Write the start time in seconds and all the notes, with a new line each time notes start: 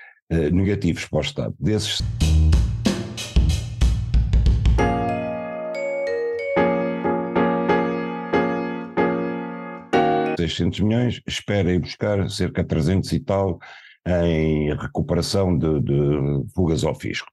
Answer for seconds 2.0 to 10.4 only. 2.20 D#2, closed hi-hat
2.52 kick, closed hi-hat
2.85 cross-stick, snare, closed hi-hat
3.17 closed hi-hat
3.36 D#2, kick
3.49 closed hi-hat
3.81 kick, closed hi-hat
4.14 kick
4.33 kick
4.46 kick
4.66 kick
4.78 F3 A#3 C#4 G#4 F5
5.09 D#5
5.75 C#5
6.07 A#4
6.39 C#5
6.56 F3 A#3 C#4 G#4
7.04 F3 A#3 C#4 G#4
7.35 F3 A#3 C#4 G#4
7.68 F3 A#3 C#4 G#4
8.33 F3 A#3 C#4 G#4
8.97 F3 A#3 C#4 G#4
9.93 D#3 A#3 C#4 F#4 F5
10.26 D#5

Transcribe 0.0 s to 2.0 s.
Eh, negativos para o Estado. Desses